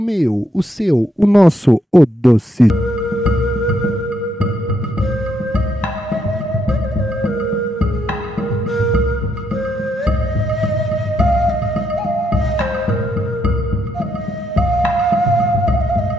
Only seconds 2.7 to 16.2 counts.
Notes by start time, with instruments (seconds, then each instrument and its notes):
Already playing: shakuhachi A#4
2.98 high woodblock
3.12 taiko high
3.26 taiko, taiko low-mid, taiko mid, taiko high, high woodblock
3.56 taiko high
3.68 taiko low-mid, taiko mid, taiko high, high woodblock
3.84 taiko high
4.12 high woodblock
4.40 taiko low-mid, taiko mid, taiko high, high woodblock
4.68 taiko low-mid, taiko mid, high woodblock
4.83 taiko high, high woodblock
4.97 shakuhachi C5, taiko, taiko low-mid, taiko mid, taiko high, high woodblock
5.26 high woodblock
5.40 taiko high
5.54 shakuhachi D#5, taiko, taiko low-mid, taiko mid, taiko high, high woodblock
5.69 taiko high
5.83 taiko rim, taiko high
5.98 taiko high, high woodblock
6.12 taiko high, high woodblock
6.25 taiko low-mid, taiko mid, taiko high
6.40 taiko high, high woodblock
6.54 taiko low-mid, taiko mid, taiko high
6.68 shakuhachi C5, taiko, taiko high, high woodblock
6.75 shakuhachi D#5
6.82 shakuhachi C5, taiko high
6.92 shakuhachi D#5, taiko high
6.97 shakuhachi C5, taiko low-mid, taiko mid
7.10 taiko high, high woodblock
7.24 shakuhachi A#4, taiko high, high woodblock
7.40 high woodblock
7.53 taiko high
7.67 taiko high
7.81 shakuhachi G#4, taiko, taiko low-mid, taiko mid, taiko high, high woodblock
7.95 taiko high
8.09 taiko rim, taiko high
8.24 taiko high, high woodblock
8.38 shakuhachi A#4, taiko high, high woodblock
8.51 taiko low-mid, taiko mid, taiko high
8.66 shakuhachi A#4, taiko high, high woodblock
8.79 taiko low-mid, taiko mid, taiko high
8.94 taiko, taiko high, high woodblock
9.09 taiko high
9.21 taiko low-mid, taiko mid, taiko high
9.37 taiko high, high woodblock
9.51 shakuhachi C5, taiko high, high woodblock
9.65 high woodblock
9.79 taiko high
9.93 taiko high
10.07 shakuhachi D#5, taiko, taiko low-mid, taiko mid, taiko high, high woodblock
10.21 taiko low-mid, taiko mid, taiko high
10.35 taiko low-mid, taiko mid, taiko high
10.49 taiko high, high woodblock
10.62 taiko low-mid, taiko mid, taiko high, high woodblock
10.77 taiko low-mid, taiko mid, taiko high
10.90 taiko low-mid, taiko mid, taiko high, high woodblock
11.05 taiko low-mid, taiko mid, taiko high
11.19 shakuhachi F5, taiko, taiko low-mid, taiko mid, taiko high, high woodblock
11.34 taiko high
11.48 shakuhachi D#5, taiko high
11.62 taiko low-mid, taiko mid, taiko high, high woodblock
11.76 taiko high, high woodblock
11.90 high woodblock
11.98 shakuhachi G#5
12.05 shakuhachi F5, taiko high
12.19 taiko high
12.32 shakuhachi D#5, taiko, taiko low-mid, taiko mid, taiko high, high woodblock
12.47 taiko high
12.59 shakuhachi C5, taiko rim, taiko high
12.61 taiko rim
12.74 taiko high, high woodblock
12.88 shakuhachi A#4, taiko low-mid, taiko mid, taiko high, high woodblock
13.02 taiko high
13.16 taiko low-mid, taiko mid, taiko high, high woodblock
13.31 taiko high
13.44 taiko, taiko low-mid, taiko mid, taiko high, high woodblock
13.59 taiko high
13.72 taiko low-mid, taiko mid, taiko high
13.86 taiko high, high woodblock
13.95 shakuhachi F5
14.00 shakuhachi D#5, taiko high, high woodblock
14.14 taiko high, high woodblock
14.28 taiko high
14.42 taiko high
14.56 shakuhachi F5, taiko, taiko low-mid, taiko mid, taiko high, high woodblock
14.71 taiko high
14.84 taiko rim, taiko high
14.99 taiko high, high woodblock
15.12 taiko high, high woodblock
15.26 taiko low-mid, taiko mid, taiko high
15.40 taiko high, high woodblock
15.54 taiko low-mid, taiko mid, taiko high
15.67 shakuhachi D#5, taiko, taiko high, high woodblock
15.74 shakuhachi F5
15.81 shakuhachi D#5, taiko high
15.90 shakuhachi F5
15.95 shakuhachi D#5, taiko low-mid, taiko mid, taiko high
16.10 taiko high, high woodblock